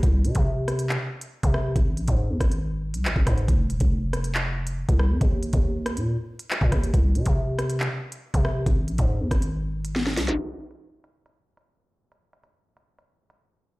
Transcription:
<<
  \new Staff \with { instrumentName = "808-style bass" } { \clef bass \time 4/4 \key ees \mixolydian \tempo 4 = 139 c,8 c16 c4. r4 c8. | aes,,8 bes,,16 aes,8 ees,16 aes,,4~ aes,,16 c,16 aes,,16 aes,,16 aes,8 | f,,8 ees,,16 f,,2~ f,,8 c,8 f,16 | ees,8. ees,4 bes,8 r4 bes,16 ees,8 |
c,8 c16 c4. r4 c8. | aes,,8 bes,,16 aes,8 ees,16 aes,,2 c,16 aes,,16 | r1 | r1 | }
  \new DrumStaff \with { instrumentName = "Drums" } \drummode { \time 4/4 <hh bd>8 hh16 <hh bd>16 r8 <hh ss>16 hh16 hc8. hh16 r16 <hh bd>16 ss8 | <hh bd>8 hh16 <hh bd>16 r8 <hh bd ss>16 hh16 r8. hh16 hc16 bd16 <hh bd ss>16 hh16 | <hh bd>8 hh16 <hh bd>16 r8 <hh ss>16 hh16 hc8. hh16 r16 <hh bd>16 ss8 | <hh bd>8 hh16 <hh bd>16 r8 <hh ss>16 hh16 r8. hh16 hc16 bd16 <hh bd ss>16 hh16 |
<hh bd>8 hh16 <hh bd>16 r8 <hh ss>16 hh16 hc8. hh16 r16 <hh bd>16 ss8 | <hh bd>8 hh16 <hh bd>16 r8 <hh bd ss>16 hh16 r8. hh16 sn16 sn16 <hh sn>16 <hh sn>16 | hh8 hh16 hh16 r8 hh8 hh8. hh16 r4 | hh8 hh16 hh16 r8 hh8 hh8. hh16 r4 | }
>>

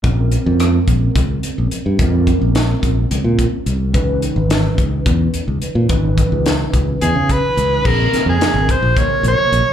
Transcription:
<<
  \new Staff \with { instrumentName = "Soprano saxophone" } { \time 7/8 \key des \lydian \tempo 4 = 108 r2. r8 | r2. r8 | r2. r8 | r2 aes'8 ces''4 |
bes'8. aes'8. c''8 des''8 des''4 | }
  \new Staff \with { instrumentName = "Tine electric piano" } { \time 7/8 \key des \lydian <aes c' des' bes'>2.~ <aes c' des' bes'>8 | <aes c' des' bes'>2.~ <aes c' des' bes'>8 | <fes des' ees' ces''>2.~ <fes des' ees' ces''>8 | <fes des' ees' ces''>2.~ <fes des' ees' ces''>8 |
<des bes c' aes'>8 <des bes c' bes'>4 r8 <c des bes bes'>4. | }
  \new Staff \with { instrumentName = "Fingered electric bass" } { \clef bass \time 7/8 \key des \lydian bes,,8. f,8. bes,,8 des,8 r16 bes,,16 r16 g,16 | f,8. bes,,8. bes,,8 des,16 bes,8 r16 c,8 | des,8. aes,,8. des,8 fes,8 r16 des,16 r16 bes,16 | aes,,8. des,8. des,8 fes,16 des8 r16 des,8 |
bes,,8 r16 f,16 r16 aes,,16 r16 bes,,16 r8 bes,,16 r16 bes,,16 r16 | }
  \new DrumStaff \with { instrumentName = "Drums" } \drummode { \time 7/8 <hh bd>8 hh8 <hh ss>8 <hh bd>8 <hh bd>8 hh8 hh8 | <hh bd>8 <hh bd>8 <hh sn>8 <hh bd>8 hh8 <hh bd>8 hh8 | <hh bd>8 hh8 <hh sn>8 <hh bd>8 <hh bd>8 hh8 hh8 | <hh bd>8 <hh bd>8 <hh sn>8 <hh bd>8 hh8 <hh bd>8 hh8 |
<cymc bd>8 <hh sn>8 <hh sn>8 <hh bd>8 <hh bd>8 hh8 hh8 | }
>>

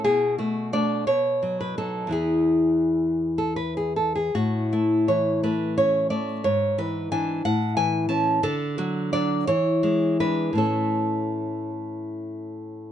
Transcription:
\new Staff \with { instrumentName = "Nylon-string guitar" } { \time 6/8 \key a \major \tempo 4. = 57 << { gis'8 fis'8 d''8 cis''8. b'16 a'8 | gis'4.~ gis'16 a'16 b'16 gis'16 a'16 gis'16 | fis'8 e'8 cis''8 b'8 cis''8 d''8 | cis''8 b'8 gis''8 fis''8 gis''8 a''8 |
a'8 fis'8 d''8 cis''4 b'8 | a'4. r4. | } \\ { b,8 a8 <a d'>8 b,8 fis8 <fis dis'>8 | <e, e e'>2. | a,8 a8 e8 a8 cis'8 a8 | gis,8 e8 <e d'>8 a,8 e8 <e cis'>8 |
d8 fis8 <fis d'>8 e8 gis8 <gis d'>8 | <a, a cis'>2. | } >> }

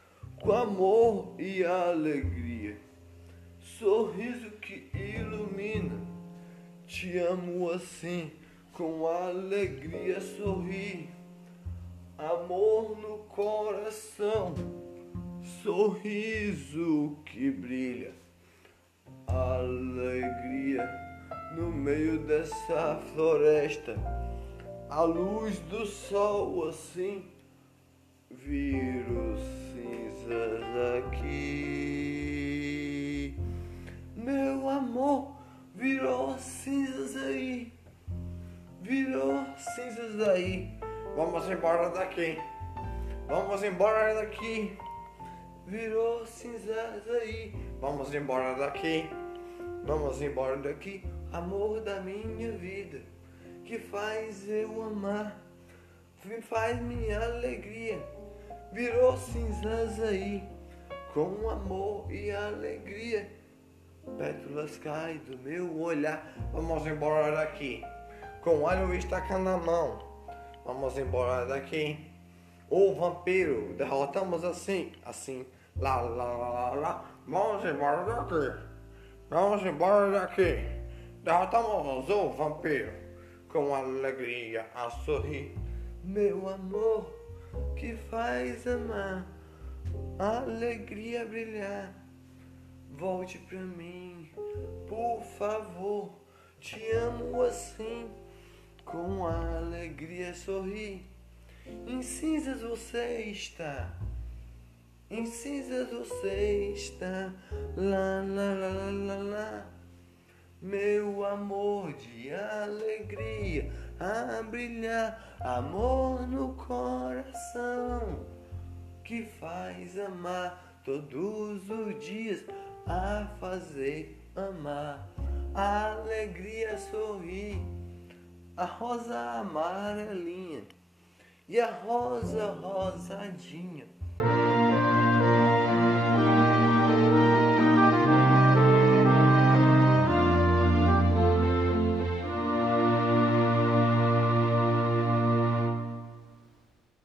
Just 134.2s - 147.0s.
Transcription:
<<
  \new Staff \with { instrumentName = "Violin section" } { \time 4/4 \key bes \major \tempo 4 = 115 d''8 f''8 d''8 f''8 d''8 f''8 d''8 f''8 | g''8 ees''8 g''8 ees''8 g''8 ees''8 g''8 ees''8 | c''8 ees''8 c''8 ees''8 c''8 ees''8 c''8 ees''8 | f''8 d''8 f''8 d''8 a'8 c''8 a'8 c''8 |
bes'1~ | bes'1 | }
  \new Staff \with { instrumentName = "Trumpet" } { \time 4/4 \key bes \major bes'4 c''4 bes'4 f'4 | g'4. a'8 bes'4 \tuplet 3/2 { ees'8 g'8 f'8 } | g'4 a'4 g'4 ees'4 | f'4. g'8 a'4 r4 |
d''1~ | d''1 | }
  \new Staff \with { instrumentName = "Violin section" } { \time 4/4 \key bes \major d'8 f'8 d'8 f'8 d'8 f'8 d'8 f'8 | ees'8 g'8 ees'8 g'8 ees'8 g'8 ees'8 g'8 | ees'8 c'8 ees'8 c'8 ees'8 c'8 ees'8 c'8 | f'8 d'8 f'8 d'8 f'8 a'8 f'8 a'8 |
f'1~ | f'1 | }
  \new Staff \with { instrumentName = "French horn section" } { \time 4/4 \key bes \major << { d'1 | ees'1~ | ees'1 | d'2 f'4. r8 |
f'1~ | f'1 | } \\ { bes1~ | bes1 | g1 | bes2 c'4. r8 |
bes1~ | bes1 | } >> }
  \new Staff \with { instrumentName = "Viola section" } { \time 4/4 \key bes \major f8 bes8 f8 bes8 f8 bes8 f8 bes8 | g8 bes8 g8 bes8 g8 bes8 g8 bes8 | ees8 g8 ees8 g8 ees8 g8 ees8 g8 | d'8 bes8 d'8 bes8 a8 c'8 a8 c'8 |
d'1~ | d'1 | }
  \new Staff \with { instrumentName = "Cello section" } { \clef bass \time 4/4 \key bes \major bes,1~ | bes,1 | c1 | f,2.~ f,8 r8 |
bes,1~ | bes,1 | }
>>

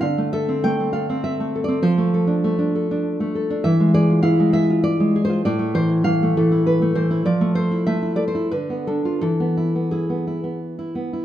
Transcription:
\new Staff \with { instrumentName = "Nylon-string guitar" } { \time 3/4 \key e \phrygian \tempo 4 = 99 << { f''8 e''8 g''8 f''8 \tuplet 3/2 { e''4 d''8 } | c''4. r4. | e''8 d''8 f''8 e''8 \tuplet 3/2 { d''4 c''8 } | d''8 c''8 f''8 a'8 b'8 c''8 |
d''8 c''8 \tuplet 3/2 { e''8. d''16 c''8 } b'8 a'8 | a'4 gis'4 r4 | } \\ { d16 a16 a'16 c'16 a16 c'16 a'16 c'8 a16 a'16 c'16 | f16 a16 a'16 d'16 a16 d'16 a'16 d'8 a16 a'16 d'16 | e16 gis16 gis'16 f'16 e'16 gis16 gis'16 f'8 gis16 gis'16 f'16 | a,16 a16 e16 e'16 e16 a16 e16 e'8 a16 e16 e'16 |
f16 a16 a'16 e'16 a16 e'16 a'16 e'16 d16 b16 d'16 f'16 | e16 b16 e'16 b16 e'16 b16 e'16 b8 e'16 b16 e'16 | } >> }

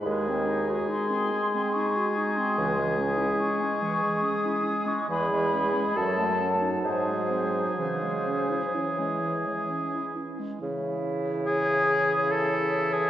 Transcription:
<<
  \new Staff \with { instrumentName = "Flute" } { \time 3/4 \key cis \minor \tempo 4 = 70 r4 bis''4 cis'''8. bis''16 | r4 cis'''4 dis'''8. cis'''16 | b''4 a''4 bis'4 | bis'4 cis''4 r4 |
cis''2. | }
  \new Staff \with { instrumentName = "Oboe" } { \time 3/4 \key cis \minor gis'2.~ | gis'2. | gis'4 a'8 r8 gis'4~ | gis'2~ gis'8 r8 |
r4 gis'4 a'8. gis'16 | }
  \new Staff \with { instrumentName = "Clarinet" } { \time 3/4 \key cis \minor gis16 bis16 dis'16 fis'16 dis'16 bis16 gis16 bis16 dis'16 fis'16 dis'16 bis16 | e16 gis16 cis'16 e'16 cis'16 gis16 e16 gis16 cis'16 e'16 cis'16 gis16 | e16 gis16 cis'16 gis16 fis16 a16 cis'16 dis'16 fis16 gis16 bis16 dis'16 | e16 gis16 cis'16 e'16 cis'16 gis16 e16 gis16 cis'16 e'16 cis'16 gis16 |
e'2. | }
  \new Staff \with { instrumentName = "French horn" } { \clef bass \time 3/4 \key cis \minor gis2.~ | gis2. | gis4 fis2~ | fis8 r8 e4. r8 |
e2. | }
  \new Staff \with { instrumentName = "Bassoon" } { \clef bass \time 3/4 \key cis \minor dis,4 r2 | cis,4 r2 | e,4 fis,4 gis,4 | cis4 r2 |
cis2. | }
>>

